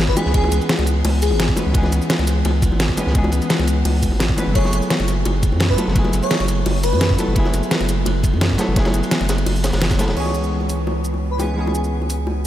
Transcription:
Already playing: G#1 E3 G#3 B3 C#4 G#4
0.08 B4, kick
0.15 E3 G#3 B3 C#4 G#4 B4, closed hi-hat, ride, high bongo, shaker
0.26 C#2, snare
0.31 E3 G#3 B3 G#4, kick, closed hi-hat, ride
0.36 C#4 G#4
0.43 ride, high bongo
0.52 C#2, closed hi-hat, ride, shaker
0.61 ride, shaker
0.69 snare, closed hi-hat, ride
0.79 C#2, closed hi-hat, high bongo
0.86 closed hi-hat, ride, shaker
1.04 C#2, closed hi-hat, open hi-hat, high bongo
1.22 G#4, closed hi-hat, ride, shaker
1.31 G#1, high bongo
1.39 snare, closed hi-hat, ride
1.49 kick
1.56 E3 G#3 B3 C#4 B4, closed hi-hat, ride, high bongo, shaker
1.66 C#2
1.71 E3 G#3 B3, kick, closed hi-hat, ride
1.76 C#4 G#4
1.83 snare, high bongo
1.92 C#2, closed hi-hat, ride, shaker
2.02 shaker
2.10 snare, closed hi-hat, ride
2.19 C#2, closed hi-hat, high bongo
2.27 snare, closed hi-hat, ride, shaker
2.45 C#2, closed hi-hat, ride, high bongo
2.62 kick, closed hi-hat, ride, shaker
2.72 G#1, high bongo
2.80 snare, closed hi-hat, ride
2.89 kick
2.96 E3 G#3 B3 C#4 B4, closed hi-hat, ride, high bongo, shaker
3.07 C#2, snare
3.12 E3 G#3 B3, kick, closed hi-hat, ride
3.17 C#4 G#4
3.24 ride, high bongo
3.32 C#2, closed hi-hat, ride, shaker
3.42 closed hi-hat, ride, shaker
3.50 snare, closed hi-hat, ride
3.59 C#2, closed hi-hat, high bongo
3.67 closed hi-hat, ride, shaker
3.85 C#2, closed hi-hat, open hi-hat, high bongo
4.03 kick, closed hi-hat, ride, shaker
4.12 G#1, high bongo
4.20 snare, closed hi-hat, ride
4.29 kick
4.36 E3 G#3 B3 C#4 B4, closed hi-hat, ride, high bongo, shaker
4.47 F#1
4.52 F#3 A3 B3 C#5, kick, closed hi-hat, ride
4.57 E4 G#4
4.65 snare, high bongo
4.73 F#1, closed hi-hat, ride, shaker
4.82 shaker
4.90 snare, closed hi-hat, ride
5.00 F#1, closed hi-hat, high bongo
5.08 snare, closed hi-hat, ride, shaker
5.25 F#1, closed hi-hat, ride, high bongo
5.43 kick, closed hi-hat, ride, shaker
5.52 F#2, high bongo
5.60 snare, closed hi-hat, ride
5.70 B4, kick
5.77 F#3 A3 B3 E4 A4, closed hi-hat, ride, high bongo, shaker
5.87 F#1, snare
5.92 F#3 A3 B3, kick, closed hi-hat, ride
5.97 E4 G#4
6.04 ride, high bongo
6.13 F#1, closed hi-hat, ride, shaker
6.23 C#5, ride, shaker
6.30 snare, closed hi-hat, ride
6.40 F#1, closed hi-hat, high bongo
6.48 closed hi-hat, ride, shaker
6.66 F#1, closed hi-hat, open hi-hat, high bongo
6.83 B4, closed hi-hat, ride, shaker
6.93 F#2, high bongo
7.01 snare, closed hi-hat, ride
7.10 kick
7.17 F#3 A3 B3 E4 A4, closed hi-hat, ride, high bongo, shaker
7.28 F#1
7.33 F#3 A3 B3, kick, closed hi-hat, ride
7.38 E4 G#4
7.45 snare, high bongo
7.53 F#1, closed hi-hat, ride, shaker
7.63 shaker
7.71 snare, closed hi-hat, ride
7.80 F#1, closed hi-hat, high bongo
7.88 snare, closed hi-hat, ride, shaker
8.06 F#1, closed hi-hat, ride, high bongo
8.24 kick, closed hi-hat, ride, shaker
8.33 F#2, high bongo
8.41 snare, closed hi-hat, ride
8.50 kick
8.57 F#3 A3 B3 E4 A4, snare, closed hi-hat, ride, high bongo, shaker
8.68 F#1
8.73 F#3 A3 B3, kick, snare, closed hi-hat, ride
8.78 E4 G#4
8.85 snare, ride, high bongo
8.94 F#1, closed hi-hat, shaker
9.03 ride, shaker
9.11 snare, closed hi-hat, ride
9.21 F#1, closed hi-hat, high bongo
9.29 snare, closed hi-hat, ride, shaker
9.38 closed hi-hat
9.46 F#1, closed hi-hat, open hi-hat, high bongo
9.56 shaker
9.64 snare, closed hi-hat, ride, shaker
9.73 F#1, snare, closed hi-hat, ride, high bongo
9.80 snare, closed hi-hat, ride
9.90 kick, snare, ride, shaker
9.98 F#3 A3 B3 E4 A4, snare, closed hi-hat, ride, high bongo, shaker
10.08 E1, snare, ride
10.13 C#2 E3 G#3 B3 C#5, crash
10.18 C#4 G#4
10.26 high bongo
10.34 shaker
10.44 shaker
10.61 high bongo
10.69 open hi-hat, shaker
10.87 high bongo
11.04 shaker
11.14 high bongo
11.31 B4
11.38 E3 G#3 B3 C#4 G#4 B4, open hi-hat, high bongo, shaker
11.54 E3 G#3 B3 G#4
11.59 C#4 G#4
11.67 high bongo
11.75 shaker
11.84 shaker
12.02 high bongo
12.10 open hi-hat, shaker
12.27 high bongo

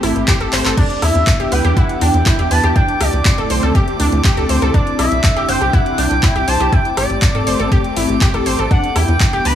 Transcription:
Already playing: A3 C4 G4
0.03 A1 E4, cross-stick, open hi-hat
0.16 A1, closed hi-hat
0.28 G4, kick, clap, closed hi-hat
0.41 A1 A4, closed hi-hat
0.53 A1 C5, clap, open hi-hat
0.65 A1 A4, clap, closed hi-hat
0.77 E3 B3 D4 E4 D5 D6, kick, closed hi-hat, crash
0.90 closed hi-hat
1.02 E2 E4 E5, cross-stick, open hi-hat
1.15 E2, closed hi-hat
1.27 kick, clap, closed hi-hat
1.40 E1 G4, closed hi-hat
1.52 D2 B4 G5, open hi-hat
1.65 E2 G4, closed hi-hat
1.77 E4 F#5, kick, closed hi-hat
1.89 closed hi-hat
2.01 E2 D4 G5, open hi-hat
2.14 E2, closed hi-hat
2.26 E4, kick, clap, closed hi-hat
2.39 E2 G4, closed hi-hat
2.51 E2 B4 A5, open hi-hat
2.64 E2 G4, closed hi-hat
2.76 D3 A3 C4 D4 E4 G5, kick, closed hi-hat
2.88 closed hi-hat
3.01 D2 G4 D5, cross-stick, open hi-hat
3.13 D2, closed hi-hat
3.25 kick, clap, closed hi-hat
3.38 D1 A4, closed hi-hat
3.50 C2 C5, open hi-hat
3.63 D2 A4, closed hi-hat
3.75 G4, kick, closed hi-hat
3.88 closed hi-hat
4.00 D2 D4, open hi-hat
4.12 D2, closed hi-hat
4.24 G4, kick, clap, closed hi-hat
4.37 D2 A4, closed hi-hat
4.49 D2 C5, open hi-hat
4.62 D2 A4, closed hi-hat
4.74 C3 D4 D5, kick, closed hi-hat
4.87 closed hi-hat
4.99 C2 E4 E5, cross-stick, open hi-hat
5.12 C2, closed hi-hat
5.24 kick, clap, closed hi-hat
5.37 G1 G4, closed hi-hat
5.49 G1 C5 G5, open hi-hat
5.61 C2 G4, closed hi-hat
5.73 E4 F#5, kick, closed hi-hat
5.86 closed hi-hat
5.98 C2 D4 G5, open hi-hat
6.11 C2, closed hi-hat
6.23 E4, kick, clap, closed hi-hat
6.36 C2 G4, closed hi-hat
6.48 C2 C5 A5, open hi-hat
6.60 C2 G4, closed hi-hat
6.72 A3 C4 E4 G4 G5, kick, closed hi-hat
6.85 closed hi-hat
6.97 A1 G4 D5, cross-stick, open hi-hat
7.10 A1, closed hi-hat
7.22 kick, clap, closed hi-hat
7.35 A2 A4, closed hi-hat
7.47 G1 C5, open hi-hat
7.60 A1 A4, closed hi-hat
7.72 G4, kick, closed hi-hat
7.84 closed hi-hat
7.96 A1 E4, open hi-hat
8.09 A1
8.21 G4, kick, clap, closed hi-hat
8.34 A1 A4, closed hi-hat
8.46 A1 C5, open hi-hat
8.59 A1 A4, closed hi-hat
8.71 E3 B3 D4 E4 G4 F#5, kick, closed hi-hat
8.84 closed hi-hat
8.96 E2 E4 G5, cross-stick, open hi-hat
9.08 E2, closed hi-hat
9.20 kick, clap, closed hi-hat
9.33 E1 G4, closed hi-hat
9.45 D2 B4 B5, open hi-hat

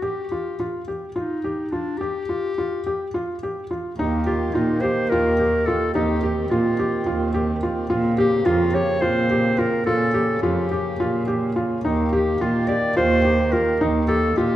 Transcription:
0.02 G4
0.32 F4
0.60 F4
0.88 G4
1.16 D#4 F4
1.44 G4
1.72 D4 F4
1.98 G4
2.29 F4
2.58 F4
2.86 G4
3.14 F4
3.43 G4
3.71 F4
3.97 D#2 D#3 A#3 D#4 G4
4.26 F4 G4
4.54 A#2 D#4 F4
4.81 G4 C5
5.10 D#2 F4 A#4
5.39 G4
5.66 F4 A4
5.93 D#2 C4 D#4 G4
6.23 G4
6.50 A#2 F4
6.79 G4
7.06 D#2 F4
7.34 G4
7.63 F4
7.90 A#2 C#3 A#3 F4
8.18 G4
8.46 F2 F4
8.74 G4 C#5
9.01 A#2 F4 C5
9.30 G4
9.58 F4 A#4
9.86 A#2 C#4 F4 A4
10.14 G4
10.42 F2 F4 G4
10.71 G4
11.00 A#2 F4
11.28 G4
11.56 F4
11.84 D#2 D#3 D#4 G4
12.13 G4
12.41 A#2 F4
12.68 G4 D5
12.97 D#2 F4 C5
13.25 G4
13.52 F4 A#4
13.81 D#2 D#4
14.08 G4 A4
14.37 A#2 F4 G4

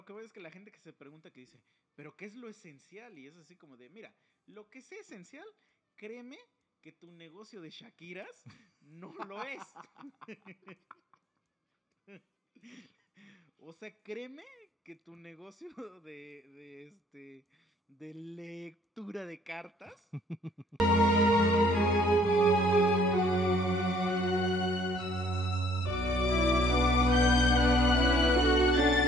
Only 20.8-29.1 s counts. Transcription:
Already playing: F2 G#3 A#4 A#5 B5
20.91 C#6
21.12 B5
21.33 F2 C#6
21.55 B5
21.76 G#4 G#5 C#6
22.02 B5
22.23 F#2 F#3 G#4 G#5 D6
22.49 B5
22.72 D6
22.95 B5
23.16 F#2 F#4 F#5 D6
24.09 F#2 F#6
24.98 F#2 E6
25.86 B1 F#3 F#4 D5 D6
26.30 E4
26.71 B3 D4 B4 F#5
27.13 D4 G6
27.53 B3 D4 B4 F#6
27.95 C#4 E4
28.36 D4 F#4 A4 F#5
28.76 C#4 D4 A6

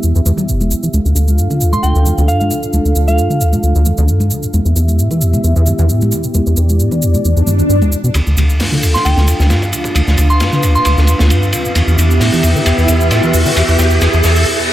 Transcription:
Already playing: B3 E4 G4 E5
0.03 E2, shaker
0.15 E2, shaker
0.26 E2, high conga, low conga, shaker
0.37 G3, muted conga, low conga, shaker
0.49 E1, shaker
0.61 high conga, shaker
0.71 G2, shaker
0.83 E3, shaker
0.93 D2 D4 F4 A4 F5, high conga, shaker
1.05 D2, shaker
1.15 D2, shaker
1.28 high conga, shaker
1.38 G2, shaker
1.50 D3, muted conga, shaker
1.61 D2, shaker
1.73 C3 C6, high conga, shaker
1.83 D2 G5, shaker
1.95 D2, shaker
2.06 F2, muted conga, high conga, low conga, shaker
2.18 D2, muted conga, low conga, shaker
2.28 G2 F5, shaker
2.40 F5, high conga, shaker
2.51 D3, muted conga, shaker
2.63 F2, shaker
2.73 D2, high conga, shaker
2.85 D2, shaker
2.96 D2, shaker
3.08 F5, high conga, shaker
3.18 G2, shaker
3.30 D3, muted conga, shaker
3.40 D2, shaker
3.53 C3, high conga, shaker
3.63 D2, shaker
3.75 D2, shaker
3.86 F2, high conga, low conga, shaker
3.98 D2, muted conga, low conga, shaker
4.08 G2, shaker
4.20 high conga, shaker
4.31 D3, shaker
4.43 F2, shaker
4.53 E2 B3 E4 G4 E5, high conga, shaker
4.65 E2, shaker
4.76 E2, shaker
4.88 high conga, shaker
4.99 A2, shaker
5.11 E3, muted conga, shaker
5.21 E2, shaker
5.34 D3, high conga, shaker
5.44 E2, shaker
5.56 E2, shaker
5.66 G2, muted conga, high conga, low conga, shaker
5.79 E2, muted conga, low conga, shaker
5.89 A2, shaker
6.01 high conga, shaker
6.12 E3, muted conga, shaker
6.23 G2, shaker
6.34 E2 D5, high conga, shaker
6.46 E2, shaker
6.57 E2, shaker
6.69 high conga, shaker
6.80 A2, shaker
6.91 E3, muted conga, shaker
7.02 E2, shaker
7.14 D3, high conga, shaker
7.25 E2, swell, shaker
7.37 E2, shaker
7.46 G2, high conga, low conga, shaker
7.58 D2, muted conga, low conga, shaker
7.69 G2, shaker
7.82 D2, muted conga, high conga, shaker
7.92 E2, shaker
8.04 B2, shaker
8.14 D2 D4 F4 A4 F5, kick, ride, riser, shaker
8.27 D2, shaker
8.37 D2, ride, shaker
8.50 shaker
8.60 G2, snare, open hi-hat, shaker
8.72 D3, snare, shaker
8.82 D2, ride, shaker
8.94 C3 C6, snare, shaker
9.05 D2 G5, ride, shaker
9.17 D2, snare, shaker
9.28 F2, ride, shaker
9.40 D2, snare, shaker
9.50 G2, snare, ride, shaker
9.62 kick, shaker
9.73 D3, ride, shaker
9.84 F2, kick, shaker
9.95 D2 B4, kick, ride, shaker
10.07 D2, snare, shaker
10.18 D2, kick, ride, shaker
10.30 C6, shaker
10.40 G2, snare, ride, shaker
10.52 D3, snare, shaker
10.63 D2, kick, ride, shaker
10.75 C3 C6, shaker
10.85 D2 C6, ride, shaker
10.98 D2, snare, shaker
11.07 F2, ride, shaker
11.19 D2, snare, shaker
11.30 G2, ride, shaker
11.43 shaker
11.53 D3, ride, shaker
11.65 F2, shaker
11.75 E2 B3 E4 G4 E5, snare, ride, shaker
11.87 E2, shaker
11.98 E2, ride, shaker
12.11 shaker
12.20 A2, snare, open hi-hat, shaker
12.33 E3, shaker
12.43 E2, ride, shaker
12.56 D3, shaker
12.65 E2, snare, ride, shaker
12.78 E2, shaker
12.88 E2, ride, shaker
13.01 shaker
13.11 A2, snare, ride, shaker
13.23 E3, shaker
13.33 E2, open hi-hat, shaker
13.40 open hi-hat
13.46 D3, open hi-hat, shaker
13.51 open hi-hat
13.55 E2, snare, ride, shaker
13.68 E2, shaker
13.78 E2, snare, ride, shaker
13.91 shaker
14.01 E2, snare, ride, shaker
14.13 E2, shaker
14.24 E2, snare, open hi-hat, shaker
14.36 open hi-hat, shaker
14.46 reverse cymbal

